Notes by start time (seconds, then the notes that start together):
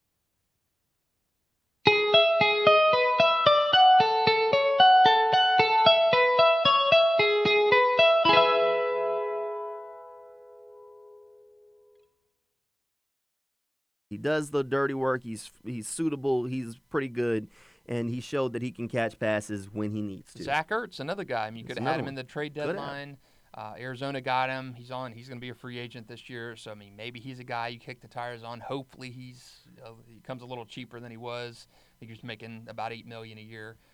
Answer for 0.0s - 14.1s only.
1.87 G#4
2.14 E5
2.41 G#4
2.67 D#5
2.93 B4
3.20 E5
3.47 D5
3.73 F#5
4.00 A4
4.27 A4
4.53 C#5
4.80 F#5
5.06 A4
5.34 F#5
5.60 A4
5.86 E5
6.13 B4
6.39 E5
6.65 C#5
6.92 E5
7.19 G#4
7.46 G#4
7.72 B4
7.99 E5
8.25 E4 G#4
8.33 B4 E5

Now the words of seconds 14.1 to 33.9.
He does the dirty work. He's he's suitable. He's pretty good, and he showed that he can catch passes when he needs to. Zach Ertz, another guy. I mean, you could have had him in the trade deadline. Uh, Arizona got him. He's on. He's going to be a free agent this year. So I mean, maybe he's a guy you kick the tires on. Hopefully, he's uh, he comes a little cheaper than he was. I think he was making about eight million a year.